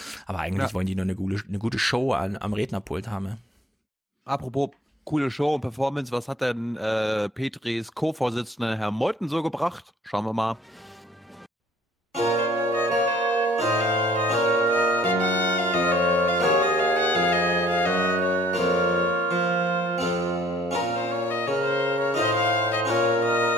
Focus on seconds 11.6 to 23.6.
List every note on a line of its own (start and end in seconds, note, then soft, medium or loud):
12.15 12.92 A#2 soft
12.15 13.56 C#4 soft
12.15 13.56 F4 soft
12.15 13.57 A#4 soft
12.15 13.58 C#5 medium
12.19 12.87 A#2 soft
12.19 12.36 A#4 medium
12.38 12.45 C5 medium
12.56 12.73 C#5 medium
12.75 12.90 D#5 medium
12.90 13.64 A#3 soft
12.90 13.58 A#3 soft
12.90 13.09 C#5 medium
13.07 13.47 C5 medium
13.45 13.61 C#5 medium
13.58 14.33 A2 soft
13.58 14.29 D#4 soft
13.58 14.30 F4 soft
13.58 14.31 C5 soft
13.58 14.32 C5 medium
13.58 13.82 D#5 medium
13.63 14.29 A2 soft
13.80 14.16 F5 medium
14.18 14.35 D#5 medium
14.29 16.38 C#4 soft
14.29 16.39 F4 soft
14.29 16.39 A#4 soft
14.33 15.05 A#2 medium
14.33 15.00 A#2 soft
14.33 15.02 A#4 medium
14.33 14.69 C#5 medium
14.69 15.03 D#5 medium
15.03 15.73 F#2 medium
15.03 15.70 F#2 soft
15.03 16.45 F4 medium
15.03 15.11 F5 medium
15.21 15.60 F#5 medium
15.58 15.75 F5 medium
15.74 16.40 F2 soft
15.74 16.43 F2 medium
15.74 15.93 D#5 medium
15.91 16.29 C#5 medium
16.27 16.42 F5 medium
16.40 17.11 A#3 soft
16.40 18.53 F#4 soft
16.40 17.88 G#4 medium
16.40 18.54 A#4 soft
16.40 16.64 C#5 medium
16.44 17.11 D#2 soft
16.44 17.14 D#2 medium
16.62 16.80 D#5 medium
16.79 16.97 F5 medium
16.98 17.17 F#5 medium
17.15 17.87 F2 soft
17.15 17.82 F2 soft
17.15 17.34 F5 medium
17.32 17.68 D#5 medium
17.69 17.87 F5 medium
17.85 18.57 F#2 medium
17.85 18.54 F#2 soft
17.85 18.58 F#4 soft
17.85 18.20 D#5 medium
18.21 18.56 C#5 medium
18.53 19.97 A#3 soft
18.53 19.98 F4 soft
18.53 19.99 A#4 soft
18.53 19.32 C#5 medium
18.58 19.05 F2 soft
18.58 19.02 F2 soft
18.58 20.36 F4 soft
19.31 19.99 F3 soft
19.31 20.05 F3 soft
19.31 20.03 C5 soft
19.98 20.71 C4 soft
19.98 20.71 F4 soft
19.98 20.73 A4 soft
20.03 20.72 F2 soft
20.03 20.75 F2 soft
20.71 22.13 C#4 soft
20.71 22.14 F4 soft
20.71 22.14 A#4 soft
20.71 20.82 A#4 medium
20.75 21.44 A#2 soft
20.75 21.47 A#2 soft
20.95 21.13 C5 medium
21.11 21.32 C#5 medium
21.30 21.49 D#5 medium
21.47 22.18 C#3 soft
21.47 22.15 C#3 soft
21.47 22.16 A#4 soft
21.47 21.63 C#5 medium
21.64 22.00 C5 medium
22.00 22.17 C#5 medium
22.14 22.85 D#4 soft
22.14 22.86 F4 soft
22.14 22.87 C5 soft
22.14 22.34 D#5 medium
22.19 22.86 A2 soft
22.19 22.91 A2 soft
22.19 22.92 C5 medium
22.35 22.71 F5 medium
22.72 22.80 D#5 medium
22.85 23.57 C#4 soft
22.85 23.57 F4 soft
22.85 23.57 A#4 soft
22.85 23.24 C#5 medium
22.90 23.57 A#2 soft
22.90 23.57 A#2 medium
22.90 23.57 A#4 medium
23.24 23.57 D#5 medium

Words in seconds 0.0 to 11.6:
Aber eigentlich Ja. wollen die nur eine gute, eine gute Show an, am Rednerpult haben. ja. Apropos coole Show und Performance, was hat denn äh, Petris Co-Vorsitzende Herr Meuthen so gebracht? Schauen wir mal.